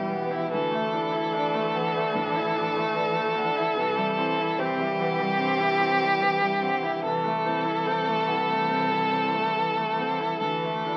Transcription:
0.00 0.54 E1 medium
0.00 0.55 B2 medium
0.00 0.48 E3 medium
0.00 0.12 G3 medium
0.00 0.55 E4 medium
0.00 0.51 G4 medium
0.00 0.56 B4 medium
0.00 0.33 E5 medium
0.00 0.13 F#5 medium
0.10 0.32 B3 medium
0.10 0.33 F#5 medium
0.31 0.50 E4 medium
0.31 0.53 E5 medium
0.50 3.79 D2 medium
0.50 2.12 D2 medium
0.50 0.73 E3 medium
0.50 3.73 E3 medium
0.50 4.61 A4 medium
0.71 0.94 A3 medium
0.71 1.06 E5 medium
0.93 1.14 D4 medium
0.93 1.26 E4 medium
1.12 1.35 E4 medium
1.12 1.46 E5 medium
1.33 1.56 D4 medium
1.33 1.67 D5 medium
1.55 1.76 A3 medium
1.55 1.87 E5 medium
1.74 1.97 E3 medium
1.74 1.95 F#5 medium
1.95 2.15 A3 medium
1.95 2.28 E5 medium
2.15 2.48 A2 medium
2.15 2.37 D4 medium
2.36 2.57 E4 medium
2.36 2.68 E5 medium
2.55 2.77 D4 medium
2.55 2.88 E4 medium
2.76 2.97 A3 medium
2.76 3.09 E5 medium
2.95 3.17 E3 medium
2.95 3.29 D5 medium
3.15 3.37 A3 medium
3.15 3.49 E5 medium
3.36 3.58 D4 medium
3.36 3.57 F#5 medium
3.56 3.77 E4 medium
3.56 3.77 E5 medium
3.76 5.35 C2 medium
3.76 7.04 C2 medium
3.76 7.00 E3 medium
3.76 3.99 E3 medium
3.96 4.19 G3 medium
3.96 4.30 E5 medium
4.17 4.41 C4 medium
4.17 4.50 E4 medium
4.38 4.61 E4 medium
4.38 4.71 E5 medium
4.58 4.81 C4 medium
4.58 7.04 G4 loud
4.58 4.91 C5 medium
4.79 5.01 G3 medium
4.79 5.11 E5 medium
5.00 5.22 E3 medium
5.00 5.20 F#5 medium
5.20 5.39 G3 medium
5.20 5.52 E5 medium
5.39 5.72 G2 medium
5.39 5.60 C4 medium
5.58 5.81 E4 medium
5.58 5.93 E5 medium
5.79 6.02 C4 medium
5.79 6.14 E4 medium
6.01 6.22 G3 medium
6.01 6.35 E5 medium
6.20 6.42 E3 medium
6.20 6.55 C5 medium
6.41 6.63 G3 medium
6.41 6.75 E5 medium
6.61 6.84 C4 medium
6.61 6.84 F#5 medium
6.83 7.03 E4 medium
6.83 7.04 E5 medium
7.04 8.66 C2 medium
7.04 10.42 C2 medium
7.04 7.25 E3 medium
7.04 10.38 E3 medium
7.04 10.38 A4 medium
7.24 7.47 A3 medium
7.24 7.58 E5 medium
7.45 7.66 C4 medium
7.45 7.78 E4 medium
7.65 7.88 E4 medium
7.65 7.99 E5 medium
7.86 8.09 C4 medium
7.86 8.20 A4 medium
8.07 8.29 A3 medium
8.07 8.41 E5 medium
8.27 8.50 E3 medium
8.27 8.48 F#5 medium
8.49 8.68 A3 medium
8.49 8.82 E5 medium
8.69 10.37 C2 medium
8.69 8.92 C4 medium
8.90 9.12 E4 medium
8.90 9.24 A4 medium
9.11 9.35 C4 medium
9.11 9.46 E4 medium
9.33 9.56 A3 medium
9.33 9.67 E5 medium
9.53 9.78 E3 medium
9.53 9.89 A4 medium
9.76 10.00 A3 medium
9.76 10.11 E5 medium
9.97 10.22 C4 medium
9.97 10.19 F#5 soft
10.19 10.41 E4 medium
10.19 10.42 E5 medium
10.40 10.96 D2 medium
10.40 10.64 E3 medium
10.40 10.96 E3 medium
10.40 10.96 A4 medium
10.62 10.87 A3 medium
10.62 10.96 E5 medium
10.85 10.96 D4 medium
10.85 10.96 E4 medium

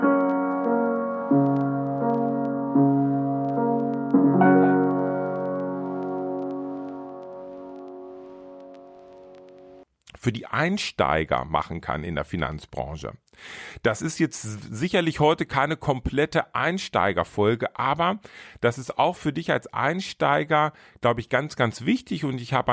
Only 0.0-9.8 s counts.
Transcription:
0.00 4.12 F#2 soft
0.00 0.63 A#3 soft
0.00 2.73 C#4 soft
0.00 2.72 A#4 soft
0.00 2.72 F#5 medium
0.65 1.99 A#3 soft
1.31 2.74 C#3 soft
2.01 3.55 A#3 soft
2.75 4.22 C#3 soft
3.57 4.37 A#3 soft
4.14 8.18 F#2 soft
4.23 8.27 C#3 soft
4.34 8.38 F#3 soft
4.41 8.47 C#4 soft
4.41 4.62 F#5 soft
4.54 8.58 A#4 soft
4.63 8.67 F#5 soft

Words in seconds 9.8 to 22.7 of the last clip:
für die Einsteiger machen kann in der Finanzbranche. Das ist jetzt sicherlich heute keine komplette Einsteigerfolge, aber das ist auch für dich als Einsteiger, glaube ich, ganz, ganz wichtig und ich habe